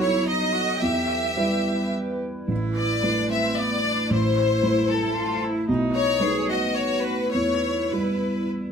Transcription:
0.00 0.85 B1 medium
0.00 0.79 F#3 soft
0.00 0.83 F#3 medium
0.00 0.79 D#4 soft
0.00 0.83 D#4 medium
0.00 0.29 E4 medium
0.00 0.79 A4 soft
0.00 0.83 A4 medium
0.00 0.27 C#5 medium
0.27 0.54 D#4 soft
0.27 0.82 D#5 medium
0.53 0.80 F#4 soft
0.80 1.36 E2 soft
0.80 2.50 G3 medium
0.80 5.68 E4 medium
0.80 2.18 G4 soft
0.80 4.11 B4 medium
0.80 1.94 E5 medium
1.36 2.45 G3 soft
1.36 2.45 E4 soft
1.36 2.45 B4 soft
2.48 3.02 A1 soft
2.48 7.32 A3 medium
2.48 3.05 E4 soft
2.77 3.27 D5 medium
3.03 4.06 A3 soft
3.03 3.32 D4 soft
3.03 4.06 E4 soft
3.03 4.06 B4 soft
3.30 3.58 C4 soft
3.30 3.58 E5 medium
3.57 3.83 B3 soft
3.57 4.11 D5 medium
3.83 4.11 D4 soft
4.10 4.62 A1 soft
4.10 5.17 E4 soft
4.10 4.89 C5 medium
4.10 5.69 C5 medium
4.63 5.64 A3 soft
4.63 5.64 E4 soft
4.63 5.64 C5 soft
4.89 5.42 A4 medium
5.16 5.45 F4 medium
5.44 5.69 E4 medium
5.68 6.20 B1 medium
5.68 7.33 D#4 medium
5.68 6.24 D#4 medium
5.68 8.71 B4 medium
5.95 6.45 C#5 medium
6.20 7.29 A3 soft
6.20 7.29 D#4 soft
6.20 6.51 G#4 medium
6.20 7.29 B4 soft
6.50 7.33 F#4 soft
6.50 6.76 D#5 medium
6.74 7.03 C#5 medium
7.03 7.32 B4 medium
7.32 7.91 E2 soft
7.32 8.71 G3 medium
7.32 8.71 E4 soft
7.32 8.71 E4 medium
7.32 7.90 C#5 medium
7.92 8.71 G3 soft
7.92 8.71 E4 soft
7.92 8.50 B4 soft
7.92 8.71 B4 soft

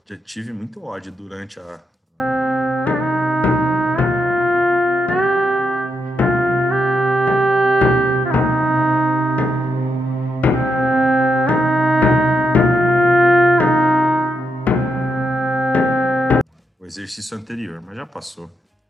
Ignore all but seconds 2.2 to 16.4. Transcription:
2.20 16.41 C3 soft
2.20 2.88 C4 medium
2.86 2.94 D#4 medium
2.86 frame drum medium
2.93 3.01 D4 medium
3.00 4.00 D#4 medium
3.44 frame drum medium
3.98 5.07 F4 loud
3.98 frame drum medium
5.07 5.87 G4 loud
5.07 frame drum soft
6.17 6.72 F4 loud
6.17 frame drum medium
6.71 8.25 G4 loud
7.27 frame drum soft
7.81 frame drum medium
8.25 8.32 F4 medium
8.31 9.89 D#4 medium
8.31 frame drum medium
9.38 frame drum medium
10.43 11.50 C4 medium
10.43 frame drum medium
11.49 12.55 D#4 loud
11.49 frame drum medium
12.02 frame drum medium
12.55 13.62 F4 loud
12.55 frame drum medium
13.60 14.41 D#4 loud
13.60 frame drum medium
14.67 16.41 C4 medium
14.67 frame drum medium
15.75 frame drum medium
16.30 frame drum medium

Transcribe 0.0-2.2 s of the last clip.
Já tive muito ódio durante a-